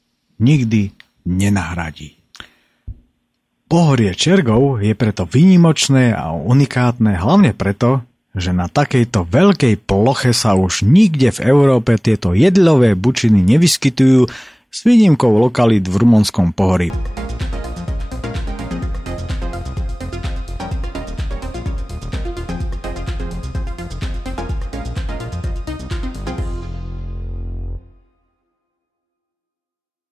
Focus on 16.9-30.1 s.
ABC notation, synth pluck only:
X:1
M:4/4
L:1/16
Q:1/4=127
K:Fm
V:1 name="Synth pluck"
[A,DBa]2 [A,DBf] z2 [A,DBe] z2 [A,DBe] z2 [A,DBf] z [A,DBg] [A,DBf] [F,CAe]- | [F,CAe]2 [F,CAe] z2 [F,CAc] z2 [F,CAc] z3 [F,CAe] z2 [G,DBg]- | [G,DBg]2 [G,DBe] z2 [G,DBd] z2 [G,DBd] z3 [G,DBe] z2 [F,CAg]- | [F,CAg]2 [F,CAe] z2 [F,CAc] z2 [F,CAc] z3 [F,CAe] z2 [A,DBa]- |
[A,DBa]2 [A,DBf] z2 [A,DBe] z2 [G,Fce] z3 [G,Fcf] z2 [F,CAg] | [F,CAe]16- | [F,CAe]16 |]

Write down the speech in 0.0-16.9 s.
nikdy nenahradí. Pohorie Čergov je preto výnimočné a unikátne hlavne preto, že na takejto veľkej ploche sa už nikde v Európe tieto jedlové bučiny nevyskytujú s výnimkou lokalít v rumunskom pohorí